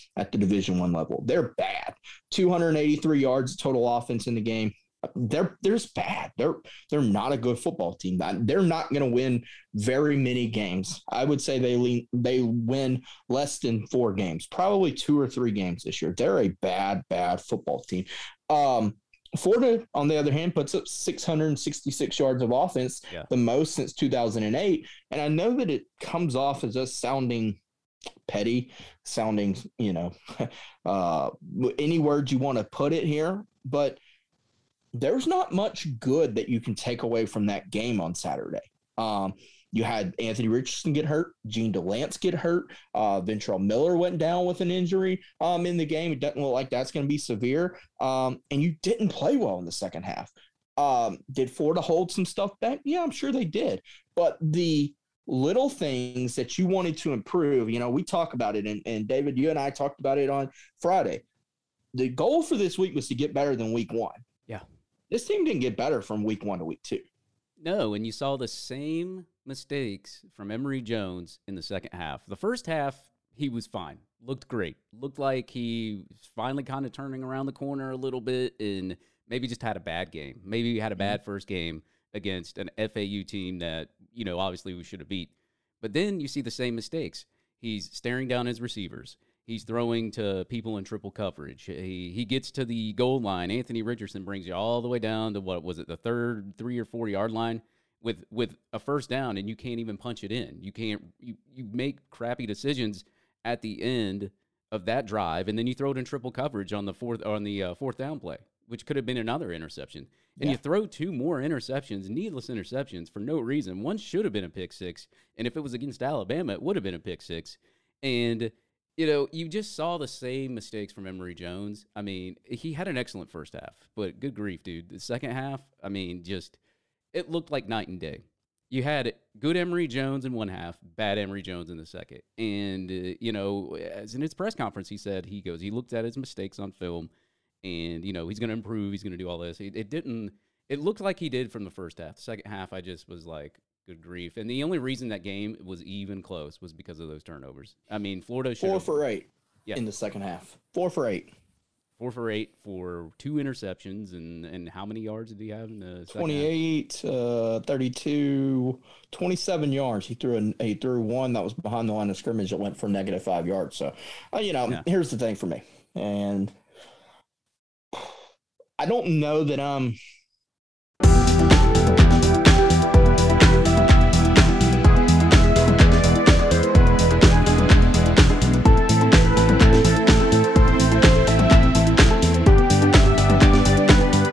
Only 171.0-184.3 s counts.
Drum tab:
CC |x---------------|----------------|----------------|----------------|
HH |xxoxxxoxxxoxxxox|xxoxxxoxxxoxxxox|xxoxxxoxxxoxxxox|xxoxxxoxxxoxxxox|
CP |----x---x---x---|----x---x---x---|----x---x---x---|----x---x---x---|
SD |----o----o--o---|----o-------o---|----o----o--o---|----o-------o---|
T1 |-------o--------|-------o--------|-------o--------|-------o--------|
BD |o---o---o---o---|o---o---o---o---|o---o---o---o---|o---o---o---o---|

CC |----------------|----------------|----------------|
HH |xxoxxxoxxxoxxxox|xxoxxxoxxxoxxxox|xxoxxxoxxxoxxxox|
CP |----x---x---x---|----x---x---x---|----x---x---x---|
SD |----o----o--o---|----o-------o---|----o----o--o---|
T1 |-------o--------|-------o--------|-------o--------|
BD |o---o---o---o---|o---o---o---o---|o---o---o---o---|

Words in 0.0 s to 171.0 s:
at the Division One level. They're bad. 283 yards total offense in the game. They're they're just bad. They're they're not a good football team. They're not going to win very many games. I would say they lean, they win less than four games, probably two or three games this year. They're a bad bad football team. Um, Florida, on the other hand, puts up 666 yards of offense, Yeah. the most since 2008. And I know that it comes off as us sounding petty, sounding, you know, uh, any word you want to put it here, but there's not much good that you can take away from that game on Saturday. Um, you had Anthony Richardson get hurt, Jean Delance get hurt, uh, Ventrell Miller went down with an injury um, in the game. It doesn't look like that's going to be severe. Um, and you didn't play well in the second half. Um, did Florida hold some stuff back? Yeah, I'm sure they did. But the little things that you wanted to improve, you know, we talk about it, and, and David, you and I talked about it on Friday. The goal for this week was to get better than week one. Yeah. This team didn't get better from week one to week two. No, and you saw the same mistakes from Emory Jones in the second half. The first half, he was fine, looked great, looked like he was finally kind of turning around the corner a little bit, and maybe just had a bad game. Maybe he had a bad mm-hmm. first game against an FAU team that you know obviously we should have beat. But then you see the same mistakes. He's staring down his receivers. He's throwing to people in triple coverage. He he gets to the goal line. Anthony Richardson brings you all the way down to what was it, the third three or four yard line with with a first down, and you can't even punch it in. You can't. You you make crappy decisions at the end of that drive, and then you throw it in triple coverage on the fourth on the uh, fourth down play, which could have been another interception. And you throw two more interceptions, needless interceptions for no reason. One should have been a pick six, and if it was against Alabama, it would have been a pick six. And you know, you just saw the same mistakes from Emory Jones. I mean, he had an excellent first half, but good grief, dude. The second half, I mean, just it looked like night and day. You had good Emory Jones in one half, bad Emory Jones in the second. And, uh, you know, as in his press conference, he said he goes, he looked at his mistakes on film and, you know, he's going to improve. He's going to do all this. It, it didn't, it looked like he did from the first half. The second half, I just was like, good grief. And the only reason that game was even close was because of those turnovers. I mean, Florida four for eight yeah. in the second half. Four for eight. Four for eight for two interceptions. And, and how many yards did he have in the 28, uh, 32, 27 yards. He threw, a, he threw one that was behind the line of scrimmage that went for negative five yards. So, uh, you know, yeah. here's the thing for me. And I don't know that I'm–